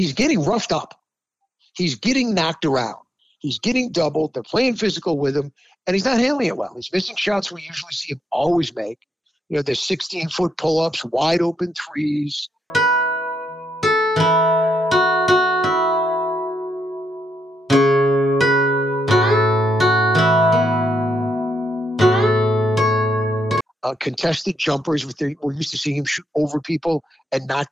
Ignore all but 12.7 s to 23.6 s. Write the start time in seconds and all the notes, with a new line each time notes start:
Already playing: E3 E4 C#5
12.75 B4
13.83 A4
14.16 E3 E4
14.91 F#4
15.28 F#4
15.64 E4
17.70 C#3 C#5
18.41 B4
19.08 A2 F#4
19.32 A4
19.80 F#4
20.15 E3 E4
20.52 B3
21.99 A2 F#4
22.24 A4
22.77 C#5
23.51 C#5
23.57 C#5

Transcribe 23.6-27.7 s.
uh, contested jumpers. With the, we're used to seeing him shoot over people and knock